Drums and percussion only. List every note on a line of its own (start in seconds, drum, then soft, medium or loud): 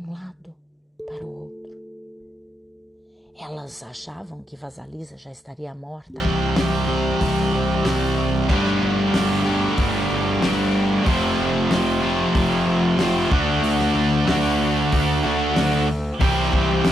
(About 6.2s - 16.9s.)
6.25 kick medium
6.56 snare loud
6.56 open hi-hat soft
7.21 kick medium
7.21 open hi-hat medium
7.85 snare medium
7.85 open hi-hat medium
8.49 kick medium
8.49 crash medium
8.65 snare soft
9.14 snare loud
9.14 open hi-hat medium
9.78 kick loud
9.78 open hi-hat medium
10.42 snare loud
10.42 open hi-hat medium
11.06 kick loud
11.06 open hi-hat medium
11.71 snare loud
11.71 open hi-hat medium
12.35 kick loud
12.35 open hi-hat medium
12.99 snare loud
12.99 open hi-hat medium
13.32 kick loud
13.64 open hi-hat medium
13.80 snare soft
14.27 snare loud
14.27 open hi-hat medium
14.92 kick medium
14.92 open hi-hat medium
15.56 snare medium
15.56 open hi-hat medium
16.21 kick loud
16.21 open hi-hat medium
16.53 kick medium
16.85 snare loud
16.85 open hi-hat medium